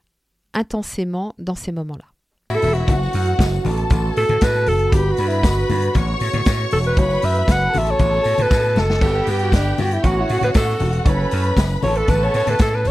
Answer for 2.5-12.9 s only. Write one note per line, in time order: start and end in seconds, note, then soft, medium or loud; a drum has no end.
2.50 2.87 C#3 medium
2.50 4.90 A3 medium
2.50 2.86 B3 medium
2.50 2.87 E4 medium
2.50 5.91 F#4 medium
2.50 2.87 E5 medium
2.55 2.75 A4 loud
2.62 2.81 E1 medium
2.62 open hi-hat medium
2.62 tambourine soft
2.62 muted conga soft
2.62 low conga medium
2.74 3.49 F#4 medium
2.74 closed hi-hat soft
2.88 3.06 F#1 medium
2.88 3.64 E3 medium
2.88 3.65 C#4 medium
2.88 3.64 F#4 medium
2.88 3.64 F#5 medium
2.88 kick loud
2.88 closed hi-hat medium
2.88 tambourine medium
2.88 muted conga soft
2.88 low conga medium
3.03 tambourine soft
3.13 3.32 F#2 loud
3.13 open hi-hat medium
3.13 tambourine medium
3.13 muted conga soft
3.26 closed hi-hat soft
3.39 3.57 F#1 medium
3.39 kick loud
3.39 snare medium
3.39 closed hi-hat medium
3.39 tambourine medium
3.39 muted conga soft
3.65 3.83 A1 medium
3.65 4.92 C#3 medium
3.65 4.92 B3 medium
3.65 4.91 A4 medium
3.65 4.90 A5 medium
3.65 open hi-hat medium
3.65 tambourine medium
3.65 muted conga soft
3.65 high conga medium
3.65 low conga medium
3.77 closed hi-hat soft
3.90 4.09 A1 medium
3.90 kick loud
3.90 closed hi-hat medium
3.90 tambourine medium
3.90 muted conga soft
3.90 high conga medium
4.16 4.26 A2 loud
4.16 4.45 A4 loud
4.16 open hi-hat medium
4.16 tambourine medium
4.29 4.38 A2 medium
4.29 closed hi-hat soft
4.29 high conga medium
4.41 4.69 A2 medium
4.41 4.70 B4 loud
4.41 kick loud
4.41 snare loud
4.41 closed hi-hat medium
4.41 tambourine medium
4.41 muted conga soft
4.55 snare soft
4.66 4.85 F#1 medium
4.66 4.95 A4 loud
4.66 open hi-hat medium
4.66 tambourine soft
4.66 low conga medium
4.79 closed hi-hat soft
4.92 5.11 G1 medium
4.92 5.94 D3 medium
4.92 5.94 G3 medium
4.92 6.96 B3 medium
4.92 5.13 G4 medium
4.92 5.94 B4 medium
4.92 5.94 B5 medium
4.92 kick loud
4.92 closed hi-hat medium
4.92 tambourine medium
4.92 muted conga soft
4.92 low conga medium
5.12 5.30 F#4 medium
5.17 5.46 G2 loud
5.17 open hi-hat medium
5.17 tambourine soft
5.28 5.47 E4 medium
5.28 closed hi-hat soft
5.28 tambourine soft
5.43 5.62 G1 loud
5.43 6.21 F#4 medium
5.43 kick loud
5.43 snare medium
5.43 closed hi-hat medium
5.43 tambourine loud
5.43 muted conga soft
5.69 5.88 G2 medium
5.69 open hi-hat medium
5.69 tambourine soft
5.69 high conga medium
5.69 low conga medium
5.82 closed hi-hat soft
5.94 6.13 A1 loud
5.94 6.96 C#3 medium
5.94 7.72 A3 medium
5.94 8.99 F#4 medium
5.94 6.96 C#5 medium
5.94 6.96 C#6 medium
5.94 kick loud
5.94 closed hi-hat medium
5.94 tambourine medium
5.94 muted conga soft
5.94 high conga medium
6.20 6.30 A2 medium
6.20 open hi-hat medium
6.20 tambourine medium
6.20 muted conga soft
6.33 6.42 A2 loud
6.33 closed hi-hat soft
6.33 tambourine soft
6.33 high conga medium
6.45 6.65 A2 medium
6.45 kick loud
6.45 snare loud
6.45 closed hi-hat medium
6.45 tambourine loud
6.45 muted conga soft
6.71 6.90 E1 medium
6.71 6.78 A4 medium
6.71 open hi-hat medium
6.71 tambourine medium
6.71 muted conga soft
6.71 low conga medium
6.84 7.00 B4 medium
6.84 closed hi-hat soft
6.97 7.16 F#1 medium
6.97 7.73 E3 medium
6.97 7.74 C#4 medium
6.97 7.73 B4 medium
6.97 7.26 C#5 loud
6.97 7.73 B5 medium
6.97 kick loud
6.97 closed hi-hat medium
6.97 tambourine medium
6.97 muted conga soft
6.97 low conga medium
7.10 tambourine soft
7.22 7.41 F#2 medium
7.22 7.37 E5 medium
7.22 open hi-hat medium
7.22 tambourine soft
7.22 muted conga soft
7.35 7.53 E5 medium
7.35 closed hi-hat soft
7.35 tambourine soft
7.48 7.66 F#1 medium
7.48 7.79 F#5 loud
7.48 kick loud
7.48 snare medium
7.48 closed hi-hat medium
7.48 tambourine loud
7.72 7.93 A1 loud
7.72 9.01 C#3 medium
7.72 9.01 A3 medium
7.72 11.03 B3 medium
7.72 8.99 A4 medium
7.72 8.99 A5 medium
7.72 open hi-hat medium
7.72 tambourine soft
7.72 muted conga soft
7.72 high conga medium
7.72 low conga medium
7.78 7.92 E5 loud
7.86 8.44 C#5 loud
7.86 closed hi-hat soft
7.86 tambourine soft
7.99 8.18 A1 medium
7.99 kick loud
7.99 closed hi-hat medium
7.99 tambourine medium
7.99 muted conga soft
7.99 high conga medium
8.24 8.34 A2 medium
8.24 open hi-hat medium
8.24 tambourine medium
8.24 muted conga soft
8.38 8.48 A2 medium
8.38 closed hi-hat soft
8.38 tambourine soft
8.38 high conga medium
8.42 8.81 B4 loud
8.51 8.78 A2 medium
8.51 kick loud
8.51 snare medium
8.51 tambourine medium
8.51 muted conga soft
8.76 8.95 F#1 medium
8.76 9.32 A4 medium
8.76 snare medium
8.76 tambourine medium
8.76 muted conga soft
8.76 high conga soft
8.76 low conga medium
8.90 snare medium
9.01 9.20 G1 medium
9.01 10.03 D3 medium
9.01 10.03 G3 medium
9.01 9.77 B3 medium
9.01 10.02 G4 medium
9.01 9.77 G4 medium
9.01 9.77 B4 medium
9.01 10.02 G5 medium
9.01 kick loud
9.01 tambourine medium
9.01 crash medium
9.01 muted conga soft
9.01 low conga medium
9.26 9.54 G2 loud
9.26 9.44 G4 medium
9.26 open hi-hat medium
9.26 tambourine medium
9.26 muted conga soft
9.39 9.54 F#4 medium
9.39 closed hi-hat soft
9.39 tambourine soft
9.52 9.71 G1 loud
9.52 9.82 D4 medium
9.52 kick medium
9.52 snare medium
9.52 closed hi-hat medium
9.52 tambourine medium
9.78 9.97 G2 medium
9.78 9.95 F#4 medium
9.78 open hi-hat medium
9.78 tambourine medium
9.78 muted conga soft
9.78 high conga medium
9.78 low conga medium
9.91 10.07 E4 medium
9.91 closed hi-hat soft
10.03 10.22 A1 loud
10.03 11.05 C#3 medium
10.03 11.05 A3 medium
10.03 10.79 C#4 medium
10.03 10.79 E4 medium
10.03 10.79 F#4 medium
10.03 11.05 F#4 medium
10.03 10.22 F#4 medium
10.03 10.79 C#5 medium
10.03 11.05 F#5 medium
10.03 kick loud
10.03 closed hi-hat soft
10.03 tambourine medium
10.03 high conga medium
10.20 10.31 E4 medium
10.29 10.39 A2 loud
10.29 10.43 F#4 medium
10.29 open hi-hat soft
10.29 tambourine medium
10.29 muted conga soft
10.41 10.52 A2 loud
10.41 10.49 B4 medium
10.41 closed hi-hat soft
10.41 high conga medium
10.54 10.73 A2 loud
10.54 11.04 A4 medium
10.54 kick loud
10.54 snare loud
10.54 closed hi-hat medium
10.54 tambourine loud
10.69 snare soft
10.79 10.99 E1 medium
10.79 open hi-hat medium
10.79 tambourine medium
10.79 muted conga soft
10.79 low conga medium
10.93 closed hi-hat soft
11.06 11.24 F#1 loud
11.06 11.83 E3 medium
11.06 12.91 A3 medium
11.06 11.56 C#4 medium
11.06 11.83 C#4 medium
11.06 11.56 F#4 medium
11.06 11.56 A4 medium
11.06 11.82 B4 medium
11.06 11.56 C#5 medium
11.06 11.82 B5 medium
11.06 kick loud
11.06 closed hi-hat medium
11.06 tambourine medium
11.06 muted conga soft
11.06 low conga medium
11.31 11.50 F#2 loud
11.31 open hi-hat medium
11.31 tambourine medium
11.44 closed hi-hat soft
11.44 tambourine soft
11.57 11.75 F#1 loud
11.57 kick medium
11.57 snare loud
11.57 closed hi-hat medium
11.57 tambourine loud
11.83 12.01 A1 loud
11.83 12.91 C#3 medium
11.83 12.91 B3 medium
11.83 12.84 B3 medium
11.83 12.84 E4 medium
11.83 12.83 F#4 medium
11.83 12.91 A4 medium
11.83 12.84 B4 medium
11.83 11.98 C#5 medium
11.83 12.91 A5 medium
11.83 open hi-hat medium
11.83 tambourine soft
11.83 high conga medium
11.83 low conga medium
11.95 12.11 A4 loud
11.95 closed hi-hat soft
12.08 12.27 A1 loud
12.08 12.25 B4 medium
12.08 kick loud
12.08 closed hi-hat medium
12.08 tambourine medium
12.08 high conga medium
12.23 12.35 C#5 medium
12.34 12.43 A2 medium
12.34 12.51 C#5 medium
12.34 open hi-hat soft
12.34 tambourine medium
12.34 muted conga soft
12.47 12.56 A2 medium
12.47 12.61 B4 medium
12.47 closed hi-hat soft
12.47 tambourine soft
12.47 high conga medium
12.59 12.87 A2 loud
12.59 12.76 A4 loud
12.59 kick loud
12.59 snare loud
12.59 closed hi-hat medium
12.59 tambourine loud
12.74 12.89 B4 loud
12.85 12.91 F#1 medium
12.85 12.91 C#5 loud
12.85 open hi-hat medium
12.85 tambourine medium
12.85 muted conga soft
12.85 low conga medium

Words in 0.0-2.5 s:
intensément dans ces moments-là.